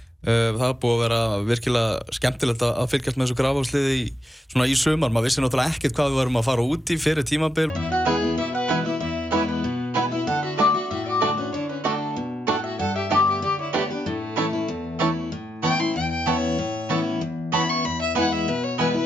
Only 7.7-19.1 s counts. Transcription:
<<
  \new Staff \with { instrumentName = "Mandolin" } { \time 4/4 \key a \major \tempo 4 = 190 e''8 fis''8 gis''4 e''8 fis''4 e''8 | e''4 cis''8 b'4. fis''8 e''8 | fis''8 e''8 d''8 e''8 e''8 d''4 b'8 | cis''8 b'8 a'4 r4 fis''8 e''8 |
fis''8 e''8 d''8 e''8 d''8 cis''8 cis''8 b'8 | a'2.~ a'8 r8 | r1 | r1 |
r1 | }
  \new Staff \with { instrumentName = "Mandolin" } { \time 4/4 \key a \major r4 <b e' b' gis''>8 r4. <b e' b' gis''>8 r8 | r4 <b e' b' gis''>8 r4. <b e' b' gis''>8 r8 | r4 <a fis' d'' a''>8 r4. <a fis' d'' a''>8 r8 | r4 <a fis' d'' a''>8 r4. <a fis' d'' a''>8 r8 |
r4 <b g' d'' a''>8 r4. <b g' d'' a''>8 r8 | r4 <a e' cis'' a''>8 r4. <a e' cis'' a''>8 r8 | r4 <b e' cis'' a''>8 r4. <b e' cis'' a''>8 r8 | r4 <b e' cis'' a''>8 r4. <b e' cis'' a''>8 r8 |
r4 <b e' b' gis''>8 r4. <b e' b' gis''>8 r8 | }
  \new Staff \with { instrumentName = "Fiddle" } { \time 4/4 \key a \major e'8 fis'8 gis'4 e'8 b'4 e'8 | e'4 e'8 b4. b'8 e'8 | a'8 fis'8 fis'8 fis'8 fis'8 fis'4 cis'8 | d'8 cis'8 d'4 r4 a'8 fis'8 |
a'8 g'8 g'8 g'8 g'8 e'8 g'8 d'8 | a2.~ a8 r8 | r4 g''8 c'''8 g''8 g''8 cis''4~ | cis''4 r2 b''8 cis'''8 |
b''8 e''8 fis''8 e''8 b'8 cis''8 b'8 b'8 | }
  \new Staff \with { instrumentName = "Five-string banjo" } { \time 4/4 \key a \major r4 <b e'>8 r4. <b e'>8 r8 | r4 <b e'>8 r4. <b e'>8 r8 | r4 <a d' fis'>8 r4. <a d' fis'>8 r8 | r4 <a d' fis'>8 r4. <a d' fis'>8 r8 |
r4 <a d' g'>8 r4. <a d' g'>8 r8 | r4 <a cis' e'>8 r4. <a cis' e'>8 r8 | r1 | r1 |
r1 | }
  \new Staff \with { instrumentName = "Steel-string acoustic guitar" } { \time 4/4 \key a \major << { r4 <e gis b e'>8 <b e'>8 r4 <e gis b e'>8 <b e'>8 | r4 <e gis b e'>4 r4 <e gis b e'>8 <b e'>8 | r4 <d a d' fis'>8 <d' fis'>8 r4 <d a d' fis'>8 <d' fis'>8 | r4 <d a d' fis'>4 r2 |
r4 <d a b g'>4 r4 <d a b g'>8 <b g'>8 | r4 <e a cis' e'>8 <cis' e'>8 r4 <e a cis' e'>4 | r4 <e b cis' e'>8 <cis' e'>8 r4 <e b cis' e'>4 | r4 <e b cis' e'>4 r4 <e b cis' e'>4 |
r4 <e gis b e'>4 r4 <e gis b e'>8 <b e'>8 | } \\ { e,2 b,2 | e,2 b,2 | d2 a,2 | d2 b,4 a,4 |
g,2 d2 | a,2 e,2 | a,2 e,2 | a,2 e,2 |
e,2 b,2 | } >> }
>>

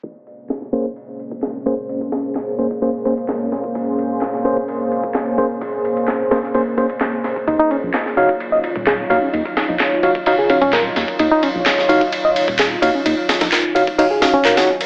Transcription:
<<
  \new Staff \with { instrumentName = "Tine electric piano" } { \time 4/4 \key bes \minor \tempo 4 = 129 r4. <bes des' aes' c''>16 r4. r16 <bes des' aes' c''>16 r16 | r4. <bes des' aes' c''>16 r16 <bes des' aes' c''>16 r16 <bes des' aes' c''>16 r4 r16 | r4. <bes des' aes' c''>16 r4. r16 <bes des' aes' c''>16 r16 | r4. <bes des' aes' c''>16 r16 <bes des' aes' c''>16 r16 <bes des' aes' c''>16 r4 r16 |
r4. <ees' ges' des'' f''>16 r4. r16 <ees' ges' des'' f''>16 r16 | r4. <ees' ges' des'' f''>16 r16 <ees' ges' des'' f''>16 r16 <ees' ges' des'' f''>16 r4 r16 | r4. <ees' ges' des'' f''>16 r4. r16 <ees' ges' des'' f''>16 r16 | r4. <ees' ges' des'' f''>16 r16 <ees' ges' des'' f''>16 r16 <ees' ges' des'' f''>16 r16 <ees' ges' des'' f''>16 <ees' ges' des'' ges''>16 r8 | }
  \new Staff \with { instrumentName = "Ambient pad" } { \time 4/4 \key bes \minor <bes des' aes' c''>1~ | <bes des' aes' c''>1~ | <bes des' aes' c''>1~ | <bes des' aes' c''>1 |
<ges ees' f' des''>1~ | <ges ees' f' des''>1~ | <ges ees' f' des''>1~ | <ges ees' f' des''>1 | }
  \new Staff \with { instrumentName = "Reed electric piano" } { \time 4/4 \key bes \minor r1 | r1 | r1 | r1 |
ees'16 ees'16 des'16 r8. ees'16 r8 ees''16 r8 aes'16 r16 ees'16 des'16 | ees'16 r8 ees'16 r4 ees'16 aes'16 des'16 des'16 bes'16 r8. | ees'16 ees'16 des'16 r8. ees'16 r8 ees''16 r8 aes'16 r16 ees'16 des'16 | ees'16 r8 ees'16 r4 ees'16 aes'16 des'16 des'16 bes'16 r8. | }
  \new Staff \with { instrumentName = "Sub bass" } { \clef bass \time 4/4 \key bes \minor r1 | r1 | r1 | r1 |
ees,16 r8 bes,,16 r4. r16 ees,,8 r16 ees,16 r16 | ees,16 r8 bes,,16 r4. r16 ees,,8 r16 ees,16 r16 | ees,16 r8 bes,,16 r4. r16 ees,,8 r16 ees,16 r16 | ees,16 r8 bes,,16 r2. | }
  \new DrumStaff \with { instrumentName = "Drums" } \drummode { \time 4/4 <bd cymr>8 cymr8 <hc cymr sn>16 sn16 cymr16 bd16 cymr8 cymr16 bd16 <hc cymr sn>8 cymr8 | cymr16 bd16 <cymr sn>8 <hc hho sn>8 cymr16 bd16 cymr8 <bd cymr>16 cymr16 <hc cymr sn>8 <cymr sn>16 bd16 | <bd cymr>8 cymr8 <hc cymr sn>16 sn16 cymr16 bd16 cymr8 cymr16 bd16 <hc cymr sn>8 <bd cymr>8 | <bd cymr>8 cymr16 cymr16 <hc hho sn>8 <cymr sn>16 sn16 cymr8 <bd cymr>16 cymr16 <hc cymr sn>8 <cymr sn>16 bd16 |
<bd cymr>8 cymr8 <hc cymr sn>16 sn16 cymr16 bd16 cymr8 cymr16 bd16 <hc cymr sn>8 cymr8 | cymr16 bd16 <cymr sn>8 <hc hho sn>8 cymr16 bd16 cymr8 <bd cymr>16 cymr16 <hc cymr sn>8 <cymr sn>16 bd16 | <bd cymr>8 cymr8 <hc cymr sn>16 sn16 cymr16 bd16 cymr8 cymr16 bd16 <hc cymr sn>8 <bd cymr>8 | <bd cymr>8 <cymr sn>16 <cymr sn>16 <hc cymr sn>8 cymr16 bd16 cymr8 <hho sn>8 <hc cymr>16 <hho sn>8 cymr16 | }
>>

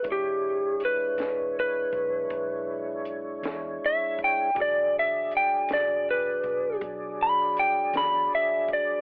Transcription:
<<
  \new Staff \with { instrumentName = "Lead electric guitar" } { \time 12/8 \key e \mixolydian \tempo 4. = 53 g'4 b'4 b'2 r4 e''8 g''8 | d''8 e''8 g''8 d''8 b'4 r8 b''8 g''8 b''8 e''8 d''8 | }
  \new Staff \with { instrumentName = "Tonewheel organ" } { \time 12/8 \key e \mixolydian <gis d' e' cis''>1. | <fis d' gis' d''>1. | }
  \new Staff \with { instrumentName = "Fingered electric bass" } { \clef bass \time 12/8 \key e \mixolydian e,,4. e,,4 b,,8 b,,4. e,8 r4 | e,,4. e,,4 b,,8 b,,4. e,8 r4 | }
  \new DrumStaff \with { instrumentName = "Drums" } \drummode { \time 12/8 <hh bd>4 hh8 <hh sn>4 <hh bd>8 <hh bd>4 hh8 <hh sn>4 <hh bd>8 | <hh bd>4 hh8 <hh sn>4 <hh bd>8 <hh bd>4 hh8 <hh sn>4 <hh bd>8 | }
>>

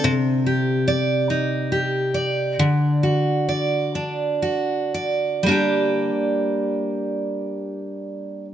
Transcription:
\new Staff \with { instrumentName = "Steel-string acoustic guitar" } { \time 6/8 \key g \minor \tempo 4. = 42 c8 g'8 d''8 ees'8 g'8 d''8 | d8 fis'8 d''8 d'8 fis'8 d''8 | <g bes d' g'>2. | }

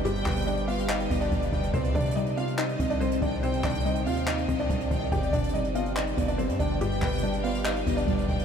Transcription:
<<
  \new Staff \with { instrumentName = "Violin section" } { \time 4/4 \key c \minor \tempo 4 = 142 g''4. f''4 ees''8 d''8 g''8 | d''4. f''8 ees''4. g''8 | g''4. f''4 ees''4 g''8 | d''4. ees''8 d''4. g''8 |
g''4. f''4 ees''8 d''8 g''8 | }
  \new Staff \with { instrumentName = "Felt piano" } { \time 4/4 \key c \minor <g g'>8 <b b'>8 <d' d''>8 <f' f''>8 <ees' ees''>8. <d' d''>4~ <d' d''>16 | <c' c''>8 <d' d''>8 <ees' ees''>8 <f' f''>8 <ees' ees''>8. <d' d''>16 <c' c''>8 <d' d''>8 | <c' c''>8 <d' d''>8 <ees' ees''>8 <f' f''>8 <ees' ees''>8. <d' d''>4~ <d' d''>16 | <g' g''>8 <d' d''>8 <ees' ees''>8 <f' f''>8 <ees' ees''>8. <d' d''>16 <c' c''>8 <d' d''>8 |
<g g'>8 <b b'>8 <d' d''>8 <f' f''>8 <ees' ees''>8. <d' d''>4~ <d' d''>16 | }
  \new Staff \with { instrumentName = "Ambient pad" } { \time 4/4 \key c \minor <g g' b'>1 | <c ees c'>1~ | <c ees c'>1 | <g g' b'>1~ |
<g g' b'>1 | }
  \new Staff \with { instrumentName = "Synth pluck" } { \clef bass \time 4/4 \key c \minor <g, d g b>8 b,8 g8 b4 b8 g8 d8 | c8 ees8 g8 c'8 ees'8 c'8 g8 ees8 | c8 ees8 g8 c'4 c'8 g8 ees8 | g,8 b,8 g8 b4 b8 g8 d8 |
g,8 b,8 g8 b4 b8 g8 d8 | }
  \new Staff \with { instrumentName = "808-style bass" } { \clef bass \time 4/4 \key c \minor g,,8 g,,2 g,,8 g,,8 f,,8 | c,8 c2 c,4 c,8~ | c,8 c,4 ees,4 c,8 c,8 c,8 | g,,8 g,,2 g,,8. g,16 g,,8~ |
g,,8 g,,2 g,,8 g,,8 f,,8 | }
  \new DrumStaff \with { instrumentName = "Drums" } \drummode { \time 4/4 hh16 hh16 <hc hh bd>32 hh32 hh32 hh32 hh16 hh16 hho16 hh16 <hc hh>16 hh16 <hh bd>16 hh16 <hh bd>16 hh16 <hh bd>16 hh16 | <hh bd>16 hh16 <hh bd>32 hh32 hh32 hh32 hh16 hh16 hh16 hh16 <hc hh>16 hh16 <hh bd>16 hh16 hh16 hh16 <hh bd>8 | hh16 hh16 <hc hh bd>32 hh32 hh32 hh32 hh16 hh16 hho16 hh16 <hc hh>16 hh16 <hh bd>16 hh16 <hh bd>16 hh16 <hh bd>8 | <hh bd>16 hh16 <hh bd>32 hh32 hh32 hh32 hh16 hh16 hh16 hh16 <hc hh>16 hh16 <hh bd>16 hh16 hh16 hh16 <hh bd>8 |
hh16 hh16 <hc hh bd>32 hh32 hh32 hh32 hh16 hh16 hho16 hh16 <hc hh>16 hh16 <hh bd>16 hh16 <hh bd>16 hh16 <hh bd>16 hh16 | }
>>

